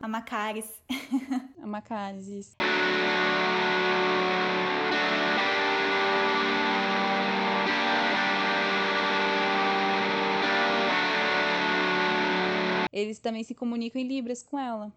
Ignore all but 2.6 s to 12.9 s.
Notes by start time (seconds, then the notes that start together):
2.61 F#3 A3 D4 F#4
4.91 F#3 A3 D4 F#4
5.37 G3 A#3 D4 G4
7.67 G3 A#3 D4 G4
8.13 G3 A#3 D4 G4
10.42 G3 A#3 D4 G4
10.89 F#3 A3 D4 F#4